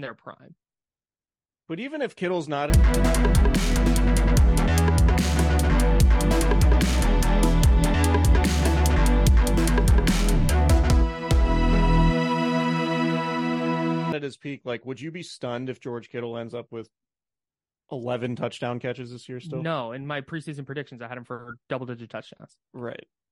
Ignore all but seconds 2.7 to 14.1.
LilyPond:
<<
  \new Staff \with { instrumentName = "String section" } { \time 4/4 \key e \minor \tempo 4 = 147 << { e'1 | d'1~ | d'1~ | d'1~ |
d'1 | <e b b' e'' b''>1~ | <e b b' e'' b''>1 | } \\ { <e b>1~ | <e b>1~ | <e b>1~ | <e b>1~ |
<e b>1 | r1 | r1 | } >> }
  \new Staff \with { instrumentName = "Supersaw synth" } { \time 4/4 \key e \minor r8. <e b e'>16 r4. r16 <e b e'>16 r4 | r2 r8 <e b e'>16 r4 r16 | r8. <e b e'>16 r2 r8 <e b e'>16 r16 | r2 r8 <e b e'>16 r4 r16 |
r8. <e b e'>16 r2 r8 <e b e'>16 r16 | <e b e'>16 r8. <e b e'>2.~ | <e b e'>1 | }
  \new Staff \with { instrumentName = "Wobble bass" } { \clef bass \time 4/4 \key e \minor g,,16 g,,8. g,,8 e,,4 g,,4. | e,,8. e,4 d,4. g,,8.~ | g,,16 g,,8. g,,8 b,,4 e,,8 e,,4 | e,,8. e,4 d,4. g,,8.~ |
g,,16 g,,8. g,,8 e,,8 e,,4 d,8 d,8 | e,,16 r8. e,,2 r4 | r1 | }
  \new DrumStaff \with { instrumentName = "Drums" } \drummode { \time 4/4 <hh bd>8 hh8 hh16 ss16 <hh bd>16 ss16 <hh sn>8 hh8 hh8 hh8 | <hh bd>8 hh8 hh16 ss16 <hh bd>16 ss16 <hh sn>8 <hh ss>8 hh8 hh8 | <hh bd>8 hh8 hh16 ss16 <hh bd>16 ss16 <hh sn>8 hh8 hh8 hh8 | <hh bd>8 hh8 hh16 ss16 <hh bd>16 ss16 <hh sn>8 <hh ss>8 hh8 hh8 |
<hh bd>8 hh8 hh16 ss16 <hh bd>16 ss16 <hh sn>8 hh8 hh8 <hh bd>8 | bd4 bd4 r4 r4 | r4 r4 r4 r4 | }
>>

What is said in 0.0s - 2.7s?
their prime. But even if Kittle's not